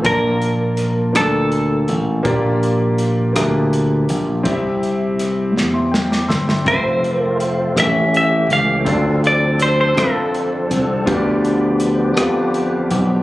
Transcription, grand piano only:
\new Staff \with { instrumentName = "Grand piano" } { \time 6/8 \key g \dorian \tempo 4. = 54 << { bes,4. r4. | bes,4. r4. | c4. r16 <e'' c'''>16 g''16 d'''16 <g'' c''' e'''>16 <e'' c'''>16~ | <e'' c'''>16 r4 r16 a,4. |
d4. r4. | d4. r4. | } \\ { <bes f' d'' a''>4 r8 <bes f' a' d''>4 r8 | <bes f' g' d''>4 r8 <bes f' g' e''>4 r8 | <c' e' g' d'' e''>4 r2 | <c' f' a' e''>4 r8 <bes cis' g' a' e''>4 r8 |
<c' f' a' d''>4 r8 <c' f' a' e'' f''>4 r8 | <b f' g' c'' d''>4 r8 <b f' g' f''>4 r8 | } >> }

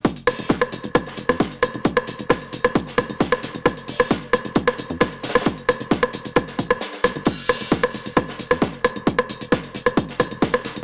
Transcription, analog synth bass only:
\new Staff \with { instrumentName = "Analog synth bass" } { \clef bass \time 4/4 \key f \minor \tempo 4 = 133 r8 f,,16 f,,16 r8 f,,16 f,,16 r8 f,,16 f,16 r8 f,,16 f,,16 | r8 f,,16 f,,16 r8 f,,16 f,,16 r8 f,,16 f,,16 r8 f,,16 f,,16 | r8 f,,16 f,,16 r8 f,,16 f,,16 r8 f,,16 f,16 r8 f,,16 f,,16 | r8 f,,16 f,,16 r8 f,,16 f,,16 r8 f,,16 ees,,16 r8 c,16 aes,,16 |
r8 f,,16 f,,16 r8 f,,16 f,,16 r8 f,,16 f,16 r8 f,,16 f,,16 | r8 f,,16 f,,16 r8 f,,16 f,,16 r8 f,,16 f,,16 r8 f,,16 f,,16 | }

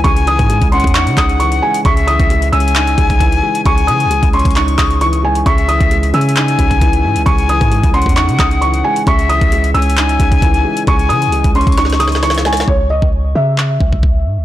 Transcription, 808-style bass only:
\new Staff \with { instrumentName = "808-style bass" } { \clef bass \time 4/4 \key cis \minor \tempo 4 = 133 cis,8. gis,8 cis,8 e,8 cis16 cis,4 r8 | cis,8. cis,8. cis,4 cis,4 r8 | cis,8 cis16. cis,16. cis,8 cis,8. cis,4. | cis,8. cis,8. cis4 cis,4 gis,16 cis,16 |
cis,8. gis,8 cis,8 e,8 cis16 cis,4 r8 | cis,8. cis,8. cis,4 cis,16 cis,16 cis,8 r8 | cis,8 cis16. cis,16. cis,8 cis,2~ cis,16 | cis,8. cis,8. cis4 cis,4 gis,16 cis,16 | }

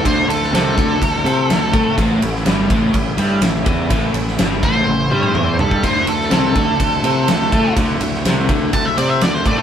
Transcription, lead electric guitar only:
\new Staff \with { instrumentName = "Lead electric guitar" } { \time 4/4 \key d \major \tempo 4 = 124 c''8 a'8 a'2. | r1 | r4. c''2 a'8 | c''8 a'8 a'2. |
r2 a''16 e''16 d''16 e''16 d''16 c''16 d''16 a'16 | }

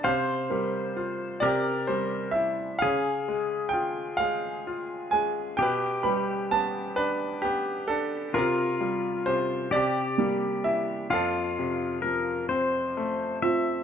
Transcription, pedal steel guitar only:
\new Staff \with { instrumentName = "Pedal steel guitar" } { \time 6/8 \key c \mixolydian \tempo 4. = 43 << { r2. | r2. | r2. | r2. |
r4 bes'8 c''4 e''8 | } \\ { c''4. bes'4 r8 | aes'2. | g'2. | f'4. g'4. |
f'2~ f'8 r8 | } >> }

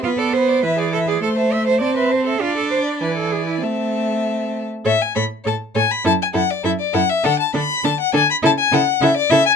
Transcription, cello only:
\new Staff \with { instrumentName = "Cello" } { \time 2/4 \key a \minor \tempo 4 = 101 f'16 a'16 c''8 b'16 gis'16 a'16 gis'16 | a'16 c''16 e''16 c''16 d''16 b'16 c''16 a'16 | f'16 a'16 c''8 b'16 a'16 gis'16 e'16 | c'4. r8 |
\key a \major a,8 a,8 a,8 a,8 | fis,8 fis,8 fis,8 fis,8 | d8 d8 d8 d8 | cis8 cis8 cis8 cis8 | }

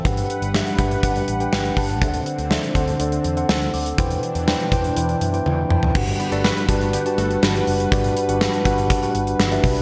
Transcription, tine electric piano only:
<<
  \new Staff \with { instrumentName = "Tine electric piano" } { \time 4/4 \key g \major \tempo 4 = 122 << { <g'' e'''>8 r2. r8 | r2. e'''8 <fis'' d'''>8~ | <fis'' d'''>8 r2 e''8 g''8 a''8 | r1 |
r1 | } \\ { <d' g' b' fis''>8. r16 <d' g' b' e''>16 r16 <d' g' b' fis''>16 r16 <d' g' b' fis''>8 r16 <d' g' b' g''>8 r16 <d' g' b' a''>16 r16 | <d' a' c'' e'' fis''>8. r16 <d' a' c'' e''>16 r16 <d' a' c'' fis''>16 r16 <d' a' c'' d''>8 r16 <d' a' c'' fis''>8 r8. | <e' b' c'' g''>8. r16 <e' b' c'' g''>16 r16 <e' b' c'' g''>16 r16 <e' b' c'' g''>8 r16 <e' b' c'' g''>8 r16 <e' b' c'' g''>16 r16 | <d' fis' g' b' fis''>8 r16 <d' fis' g' b' d''>8 r16 <d' fis' g' b' a''>8 r16 <d' fis' g' b' a''>8. r16 <d' fis' g' b' fis''>8 r16 |
<d' fis' g' b' d''>8 r16 <d' fis' g' b' fis''>8 r16 <d' fis' g' b' fis''>8 r16 <d' fis' g' b' fis''>8. r16 <d' fis' g' b' e''>8 r16 | } >> }
  \new Staff \with { instrumentName = "Tine electric piano" } { \clef bass \time 4/4 \key g \major g,4. r2 r8 | d4. r2 r8 | e4. r2 r8 | g,4. r2 r8 |
g,4. r2 r8 | }
>>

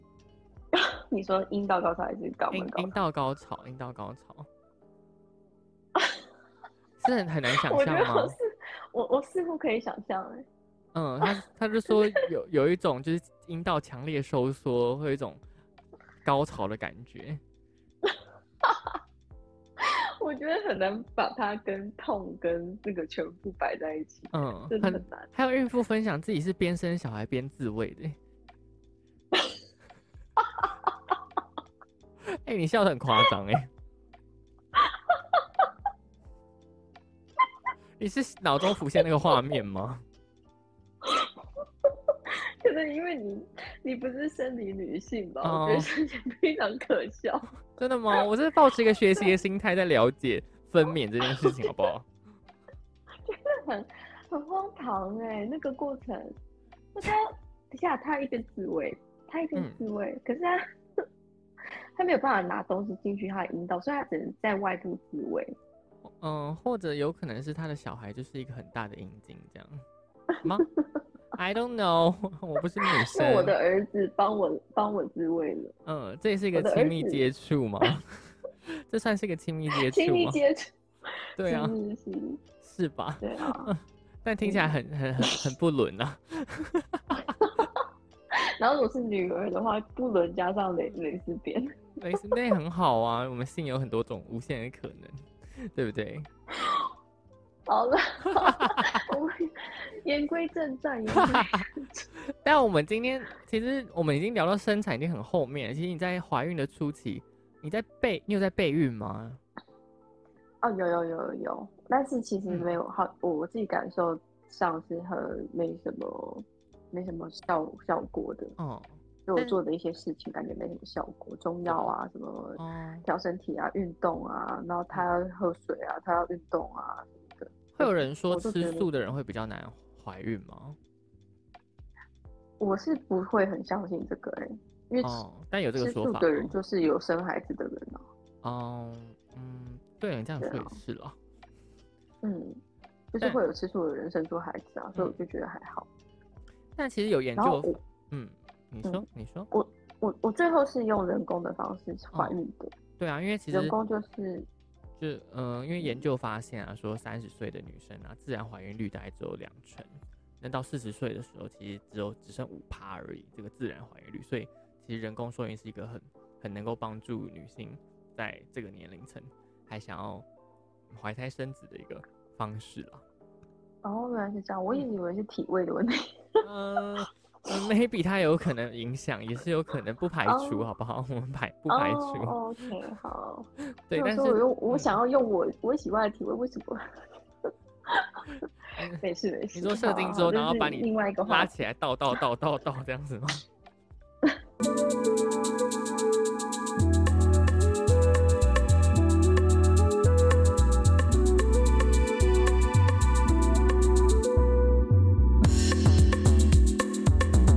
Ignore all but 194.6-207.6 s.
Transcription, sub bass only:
\new Staff \with { instrumentName = "Sub bass" } { \clef bass \time 4/4 \key e \mixolydian \tempo 4 = 111 r1 | e,2 e,4 b,,8 e,8 | e,2 e,4 b,,8 e,8 | b,,2 b,,4 fis,8 b,,8 |
b,,2 b,,4 fis,8 b,,8 | r1 | }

